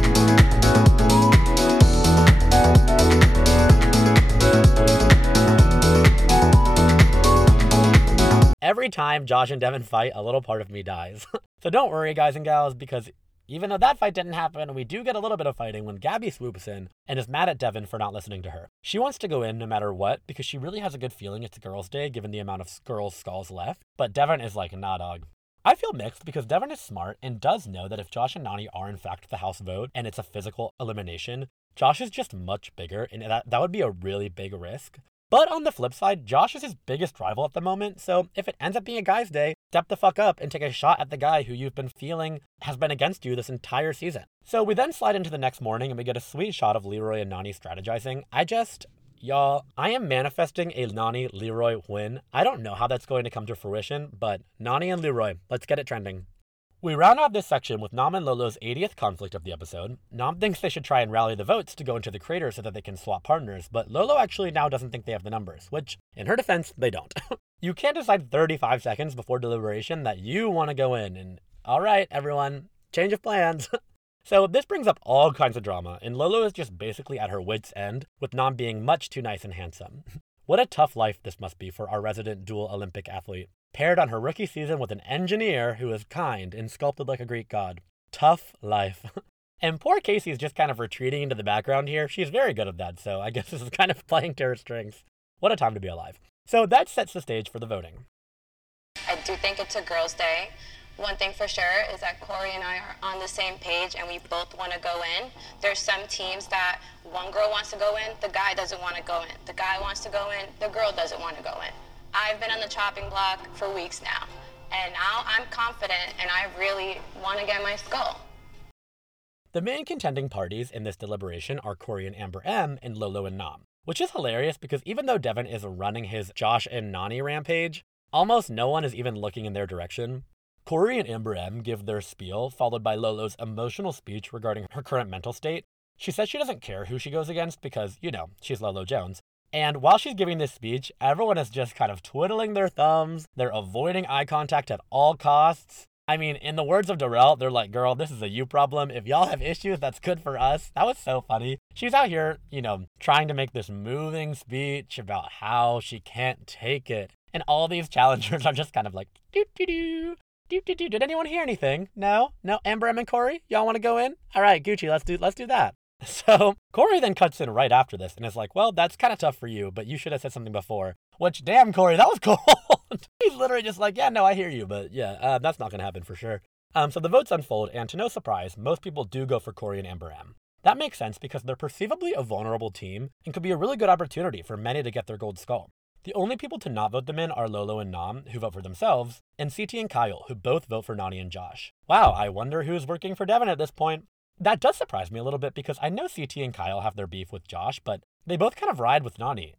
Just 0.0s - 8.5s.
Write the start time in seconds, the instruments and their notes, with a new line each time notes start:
Already playing: analog synth bass A2, clean electric guitar E3 B3 C#4 G#4, grand piano B3 C#4 E4 G#4
0.04 clap, closed hi-hat, tambourine
0.15 analog synth bass A2, clean electric guitar E3 B3 C#4 G#4, open hi-hat, tambourine
0.27 grand piano B3 C#4 E4 G#4, closed hi-hat, tambourine
0.39 clean electric guitar B3 G#4, kick, clap, closed hi-hat, tambourine
0.51 analog synth bass A1, closed hi-hat, tambourine
0.62 clean electric guitar E3 B3 C#4 G#4, grand piano B3 C#4 E4 F#4, open hi-hat, tambourine
0.74 analog synth bass A2, clean electric guitar B3 C#4 G#4, closed hi-hat, tambourine
0.86 kick, closed hi-hat, tambourine
0.98 analog synth bass A2, grand piano B3 C#4 E4 G#4, closed hi-hat, tambourine
1.09 clean electric guitar E3 B3 C#4 G#4, flute B5, open hi-hat, tambourine
1.22 clean electric guitar B3 C#4 G#4, closed hi-hat, tambourine
1.33 analog synth bass E2, clean electric guitar E3 C#4, kick, clap, closed hi-hat, tambourine
1.45 grand piano B3 C#4 E4 B4, closed hi-hat, tambourine
1.57 clean electric guitar E3 B3 C#4 G#4, grand piano B3 C#4 E4 F#4, open hi-hat, tambourine
1.69 clean electric guitar B3 C#4 G#4, closed hi-hat, tambourine
1.80 analog synth bass E2, clean electric guitar E3 B3 D4 A4, grand piano B3 D4 F#4 A4, kick, closed hi-hat, crash, tambourine
1.93 closed hi-hat, tambourine
2.04 analog synth bass E2, clean electric guitar E3 B3 D4 A4, open hi-hat, tambourine
2.17 grand piano B3 D4 F#4 A4, tambourine
2.28 clean electric guitar D4, kick, clap, closed hi-hat, tambourine
2.40 analog synth bass E1, closed hi-hat, tambourine
2.51 clean electric guitar E3 B3 D4 A4, grand piano B3 D4 F#4 G#5, flute F#5, open hi-hat, tambourine
2.64 analog synth bass E2, clean electric guitar B3 D4 A4, closed hi-hat, tambourine
2.75 kick, closed hi-hat, tambourine
2.87 analog synth bass E2, grand piano B3 D4 F#4 A4, flute E5, closed hi-hat, tambourine
2.99 analog synth bass E2, clean electric guitar E3 B3 D4 A4, open hi-hat, tambourine
3.11 clean electric guitar B3 D4 A4, clap, closed hi-hat, tambourine
3.22 clean electric guitar E3 B3, kick, clap, closed hi-hat, tambourine
3.34 analog synth bass E1, grand piano B3 D4 F#4 C#5, closed hi-hat, tambourine
3.45 clean electric guitar E3 B3 D4 A4, grand piano B3 D4 F#4 G#4, open hi-hat, tambourine
3.58 clean electric guitar B3 D4 A4, tambourine
3.69 analog synth bass A2, clean electric guitar E3 B3 G#4, grand piano B3 C#4 E4 G#4, kick, closed hi-hat, tambourine
3.82 clap, closed hi-hat, tambourine
3.93 analog synth bass A2, clean electric guitar E3 B3 C#4 G#4, open hi-hat, tambourine
4.05 grand piano B3 C#4 E4 G#4, tambourine
4.17 kick, clap, closed hi-hat, tambourine
4.29 analog synth bass A1, closed hi-hat, tambourine
4.40 clean electric guitar E3 B3 C#4 G#4, grand piano B3 C#4 E4 F#4, flute C#5, open hi-hat, tambourine
4.52 analog synth bass A2, clean electric guitar B3 C#4 G#4, closed hi-hat, tambourine
4.64 kick, closed hi-hat, tambourine
4.76 analog synth bass A2, grand piano B3 C#4 E4 G#4, closed hi-hat, tambourine
4.87 clean electric guitar E3 B3 C#4 G#4, open hi-hat, tambourine
5.00 analog synth bass A1, clean electric guitar B3 C#4 G#4, closed hi-hat, tambourine
5.11 clean electric guitar E3 C#4, kick, clap, closed hi-hat, tambourine
5.23 grand piano B3 C#4 E4 B4, closed hi-hat, tambourine
5.34 analog synth bass A2, clean electric guitar E3 B3 C#4 G#4, grand piano B3 C#4 E4 F#4, open hi-hat, tambourine
5.47 analog synth bass A2, clean electric guitar B3 C#4 G#4, tambourine
5.58 analog synth bass E2, clean electric guitar E3 B3 D4 A4, grand piano B3 D4 F#4 A4, kick, closed hi-hat, tambourine
5.71 closed hi-hat, tambourine
5.82 analog synth bass E2, clean electric guitar E3 B3 D4 A4, open hi-hat, tambourine
5.95 grand piano B3 D4 F#4 A4, tambourine
6.05 clean electric guitar E3 B3, kick, clap, closed hi-hat, tambourine
6.18 analog synth bass E1, closed hi-hat, tambourine
6.29 clean electric guitar E3 B3 D4 A4, grand piano B3 D4 F#4 G#5, flute F#5, open hi-hat, tambourine
6.41 analog synth bass E2, clean electric guitar B3 D4 A4, closed hi-hat, tambourine
6.53 flute B5, kick, closed hi-hat, tambourine
6.65 analog synth bass E2, grand piano B3 D4 F#4 A4, closed hi-hat, tambourine
6.76 analog synth bass E2, clean electric guitar E3 B3 D4 A4, open hi-hat, tambourine
6.89 clean electric guitar B3 D4, clap, closed hi-hat, tambourine
7.00 clean electric guitar D4, kick, clap, closed hi-hat, tambourine
7.12 analog synth bass E1, grand piano B3 D4 F#4 C#5, closed hi-hat, tambourine
7.23 clean electric guitar E3 B3 D4 A4, grand piano B3 D4 F#4 G#4, flute C#6, open hi-hat, tambourine
7.36 clean electric guitar B3 D4 A4, tambourine
7.47 analog synth bass A2, clean electric guitar E3 B3 C#4 G#4, grand piano B3 C#4 E4 G#4, kick, closed hi-hat, tambourine
7.60 clap, closed hi-hat, tambourine
7.71 analog synth bass A2, clean electric guitar E3 B3 C#4 G#4, open hi-hat, tambourine
7.83 grand piano B3 C#4 E4 G#4, closed hi-hat, tambourine
7.94 clean electric guitar E3 B3 C#4 G#4, kick, clap, closed hi-hat, tambourine
8.07 analog synth bass A1, closed hi-hat, tambourine
8.18 clean electric guitar E3 B3 C#4 G#4, grand piano B3 C#4 E4 F#4, open hi-hat, tambourine
8.30 analog synth bass A2, clean electric guitar B3 C#4 G#4, closed hi-hat, tambourine
8.42 analog synth bass C#3, kick, closed hi-hat, tambourine